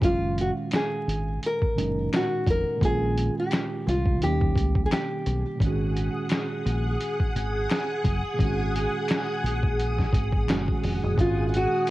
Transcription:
0.00 F#1 A#2 D#3 G#3 C#4, kick, closed hi-hat
0.04 F4 F5
0.38 F#4, closed hi-hat
0.71 finger snap, snare, closed hi-hat
0.74 G#4, finger snap
1.07 G#1, closed hi-hat
1.43 A#4, closed hi-hat
1.62 kick
1.73 A2 D#3 G#3
1.78 F#1 A#2 C#4 D#4, closed hi-hat
2.13 finger snap, snare, closed hi-hat
2.14 F#4, finger snap
2.46 F1 A#4, kick, closed hi-hat
2.77 A#2 D#3
2.81 A#1 G#3 C#4 G#4, kick, closed hi-hat
2.87 F4
3.18 closed hi-hat
3.40 G4
3.51 finger snap, snare, closed hi-hat
3.54 finger snap
3.87 C2 F4, closed hi-hat
4.06 kick
4.15 B2 D#3
4.21 D#2 F#3 A#3 G4, closed hi-hat
4.26 G3 C#4
4.41 kick
4.55 C#2, kick, closed hi-hat
4.75 kick
4.86 G#4
4.91 G4, finger snap, snare, closed hi-hat
4.93 finger snap
5.26 B1, closed hi-hat
5.56 A#2 D#3
5.60 G#1 G#3 C#4 G#4 F#5 D#6, kick, closed hi-hat
5.67 F#4
5.97 closed hi-hat
6.29 finger snap, snare, closed hi-hat
6.33 finger snap
6.66 A#1, closed hi-hat
7.00 closed hi-hat
7.20 kick
7.35 G#1, closed hi-hat
7.69 finger snap, snare, closed hi-hat
7.72 finger snap
8.04 F#1, kick, closed hi-hat
8.34 A#2 D#3
8.39 G#1 G#3 C#4, kick, closed hi-hat
8.45 F#4
8.76 closed hi-hat
9.08 finger snap, snare, closed hi-hat
9.12 finger snap
9.44 A#1, closed hi-hat
9.63 kick
9.80 closed hi-hat
9.99 kick, snare
10.13 G#1, kick, closed hi-hat
10.33 kick
10.45 A#2 D#3 G#3, finger snap
10.49 F#1 C#4 F#4, finger snap, snare, closed hi-hat
10.68 kick
10.84 F1, open hi-hat
11.03 F#1
11.11 A#2 D#3
11.16 G#1 G#3 C#4 G#4 F#5 G#5 D#6, kick, closed hi-hat
11.20 F4 F#4
11.49 F4
11.54 F#4, closed hi-hat

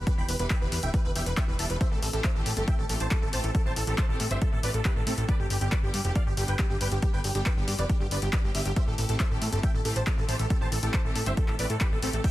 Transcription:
0.07 E3 G3 B3 G4 B4, kick, closed hi-hat
0.18 E1 G5 B5
0.29 E1 B4, open hi-hat
0.39 E1 E3 G3 B3 G4 B4, closed hi-hat
0.50 G5 B5, kick, clap, closed hi-hat
0.61 E1 E3 G3 B3 G4 B4
0.72 E2 B4, open hi-hat
0.83 D1 E3 G3 B3 G4 E5 G5, closed hi-hat
0.94 B4, kick, closed hi-hat
1.05 E1 B4
1.15 E1 E3 G3 B3 G4 E5 G5, open hi-hat
1.26 E1 B4, closed hi-hat
1.37 E3 G3 B3 G4 E5 G5, kick, clap, closed hi-hat
1.48 E1 B4
1.59 E1 E3 G3 B3 G4 E5 A5, open hi-hat
1.70 E1 B4, closed hi-hat
1.81 E3 A3 C4 G4 C5 E5, kick, closed hi-hat
1.92 A1 A4
2.02 A1 A4, open hi-hat
2.13 A1 E3 A3 C4 G4 A4, closed hi-hat
2.24 C5 E5, kick, clap, closed hi-hat
2.35 A1 E3 A3 C4 G4 A4
2.46 A2 A4, open hi-hat
2.57 G1 E3 A3 C4 G4 A4, closed hi-hat
2.68 E5 G5, kick, closed hi-hat
2.79 A1 A4
2.89 A1 E3 A3 C4 G4 A4, open hi-hat
3.00 A1 C5 A5, closed hi-hat
3.11 E3 A3 C4 G4 A4, kick, clap, closed hi-hat
3.22 A1 A4
3.33 A1 E3 A3 C4 G4 C5 A5, open hi-hat
3.44 A1 A4, closed hi-hat
3.55 E3 A3 C4 G4 A4, kick, closed hi-hat
3.66 A1 C5 A5
3.76 A1 A4, open hi-hat
3.87 A1 E3 A3 C4 G4 A4, closed hi-hat
3.98 C5 A5, kick, clap, closed hi-hat
4.09 A1 E3 A3 C4 G4 A4
4.20 A2 A4, open hi-hat
4.31 G1 E3 A3 C4 G4 C5 E5, closed hi-hat
4.42 A4, kick, closed hi-hat
4.52 A1 A4
4.63 A1 E3 A3 C4 G4 B4 D5, open hi-hat
4.74 A1 A4, closed hi-hat
4.85 E3 A3 C4 G4 B4, kick, clap, closed hi-hat
4.96 A1 A4
5.07 A2 E3 A3 C4 G4 A4, open hi-hat
5.18 A1 A4, closed hi-hat
5.29 D3 G3 B3 G4 B4 D5, kick, closed hi-hat
5.39 G1 G4
5.50 G1 G4, open hi-hat
5.61 G1 D3 G3 B3 G4, closed hi-hat
5.72 B4 D5, kick, clap, closed hi-hat
5.83 G1 D3 G3 B3 G4
5.94 G2 G4, open hi-hat
6.05 F1 D3 G3 B3 G4, closed hi-hat
6.15 D5 F5, kick, closed hi-hat
6.26 G1 G4
6.37 G1 D3 G3 B3 G4, open hi-hat
6.48 G1 B4 G5, closed hi-hat
6.59 D3 G3 B3 G4, kick, clap, closed hi-hat
6.70 G1 G4
6.81 G1 D3 G3 B3 G4 B4 G5, open hi-hat
6.92 G1 G4, closed hi-hat
7.02 D3 G3 B3 G4, kick, closed hi-hat
7.13 G1 B4 G5
7.24 G1 G4, open hi-hat
7.35 G1 D3 G3 B3 G4, closed hi-hat
7.46 B4 G5, kick, clap, closed hi-hat
7.57 G1 D3 G3 B3 G4
7.68 G2 G4, open hi-hat
7.79 F1 D3 G3 B3 G4 B4 D5, closed hi-hat
7.89 G4, kick, closed hi-hat
8.00 G1 G4
8.11 G1 D3 G3 B3 G4 B4 D5, open hi-hat
8.22 G1 G4, closed hi-hat
8.33 D3 G3 B3 G4 B4 D5, kick, clap, closed hi-hat
8.44 G1 G4
8.55 G1 D3 G3 B3 G4 E5, open hi-hat
8.66 G1 G4, closed hi-hat
8.76 E3 A3 C4 G4 C5 E5, kick, closed hi-hat
8.87 A1 A4
8.98 A1 A4, open hi-hat
9.09 A1 E3 A3 C4 G4 A4, closed hi-hat
9.20 C5 E5, kick, clap, closed hi-hat
9.31 A1 E3 A3 C4 G4 A4
9.42 A2 A4, open hi-hat
9.52 G1 E3 A3 C4 G4 A4, closed hi-hat
9.63 E5 G5, kick, closed hi-hat
9.74 A1 A4
9.85 A1 E3 A3 C4 G4 A4, open hi-hat
9.96 A1 C5 A5, closed hi-hat
10.07 E3 A3 C4 G4 A4, kick, clap, closed hi-hat
10.18 A1 A4
10.29 A1 E3 A3 C4 G4 C5 A5, open hi-hat
10.39 A1 A4, closed hi-hat
10.50 E3 A3 C4 G4 A4, kick, closed hi-hat
10.61 A1 C5 A5
10.72 A1 A4, open hi-hat
10.83 A1 E3 A3 C4 G4 A4, closed hi-hat
10.94 C5 A5, kick, clap, closed hi-hat
11.05 A1 E3 A3 C4 G4 A4
11.15 A2 A4, open hi-hat
11.26 G1 E3 A3 C4 G4 C5 E5, closed hi-hat
11.37 A4, kick, closed hi-hat
11.48 A1 A4, clap
11.59 A1 E3 A3 C4 G4 B4 D5, open hi-hat
11.70 A2 A4, closed hi-hat
11.81 E3 A3 C4 G4 B4, kick, clap, closed hi-hat
11.92 A1 A4
12.02 A1 E3 A3 C4 G4 A4, open hi-hat
12.13 A1 A4, closed hi-hat
12.24 E3 G3 B3 G4 E5 G5, kick, closed hi-hat, crash

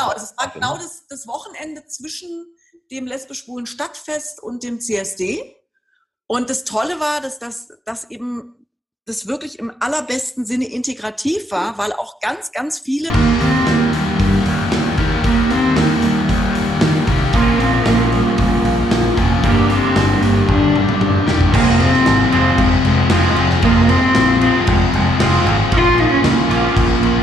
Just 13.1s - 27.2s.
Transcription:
13.14 D#2 D#3 G3 A#3 G4 A#4, kick, crash
13.41 D#2 C4, open hi-hat
13.67 D#2 A#3, snare, open hi-hat
13.93 G3, open hi-hat
14.20 G2, kick, open hi-hat
14.46 D#2, open hi-hat
14.72 D#2, snare, open hi-hat
14.98 D#2 D#3 G3 A#3 G4 A#4, kick, open hi-hat
15.24 D#2 D#3 G3 A#3 G4 A#4, kick, open hi-hat
15.50 C4, open hi-hat
15.76 D#2 A#3, snare, open hi-hat
16.02 D#2 G3, open hi-hat
16.29 D#2, kick, open hi-hat
16.55 open hi-hat
16.81 D#3, snare, open hi-hat
17.07 C2 D#3 G3 A#3 G4 A#4, kick, open hi-hat
17.33 A#1 A#2 F3 A#3 C#4 F4 A#4, kick, open hi-hat
17.59 A#1 C4, open hi-hat
17.85 A#1 A#3, snare, open hi-hat
18.11 G3, open hi-hat
18.38 C#2, kick, open hi-hat
18.65 A#1, open hi-hat
18.91 A#1, snare, open hi-hat
19.17 F1 A#2 F3 A#3 C#4 F4 A#4, kick, open hi-hat
19.43 G1 G2 D3 G3 A#3 D4 G4 A#4, kick, open hi-hat
19.70 C4, open hi-hat
19.96 G1, snare, open hi-hat
20.21 G1 A#3, open hi-hat
20.47 G1 D4, kick, high tom
20.76 mid tom
20.89 mid tom
21.01 G2, mid tom
21.26 E1 G3 D4 G4 A#4, snare
21.41 kick
21.52 F1 F2 C3 F3 G#3 A#3 C4 F4, kick, crash
21.80 C4, crash
21.94 snare
22.05 G#1 F2 C3 F3 G#3 C4 F4, snare, crash
22.30 F1 F3 G#3 C4 F4, crash
22.57 F1 G#3, kick, crash
22.83 F1 F3 G#3 C4 F4, crash
23.10 F1 F3 G#3 C4 F4, snare, crash
23.36 F1 F3 G#3 C4 F4, crash
23.50 snare
23.62 F1 F2 C3 F3 G#3 A#3 C4 F4, kick, crash
23.89 C4, crash
24.15 A#1 F2 C3 F3 G#3 C4 F4, snare, crash
24.41 F3 G#3 C4 F4, crash
24.67 F1 G#3, kick, crash
24.93 F1 F3 G#3 C4 F4, crash
25.20 F1 F3 G#3 C4 F4, snare, crash
25.46 G#1 F3 G#3 C4 F4, crash
25.72 A#1 A#2 F3 A#3 C#4 F4, kick, crash
25.77 F4
25.98 D#4, crash
26.12 C#4
26.24 C#2 A#2 F3 A#3 C#4 F4, snare, crash
26.50 A#1 F3 A#3 C#4 F4, crash
26.64 G#3
26.76 A#1 A#3, kick, crash
27.02 A#1 A#3 C#4 F4, crash

